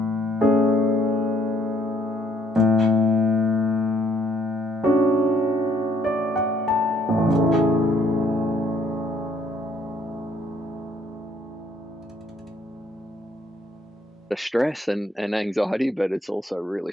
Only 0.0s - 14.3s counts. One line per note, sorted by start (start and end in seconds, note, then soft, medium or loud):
0.00 2.51 A2 soft
0.41 2.51 A3 soft
0.41 2.51 C#4 soft
0.41 2.52 G#4 soft
2.56 7.27 A2 soft
4.84 7.27 C#4 soft
4.84 7.27 D4 soft
4.84 7.27 F#4 soft
6.04 6.33 D5 soft
6.36 6.65 F#5 soft
6.68 7.27 A5 soft
7.09 11.98 A1 soft
7.17 12.06 E2 soft
7.27 12.16 C#3 soft
7.36 12.24 A3 soft
7.44 12.33 E4 soft
7.53 12.42 G#4 soft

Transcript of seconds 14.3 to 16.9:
of stress and, and anxiety, but it's also really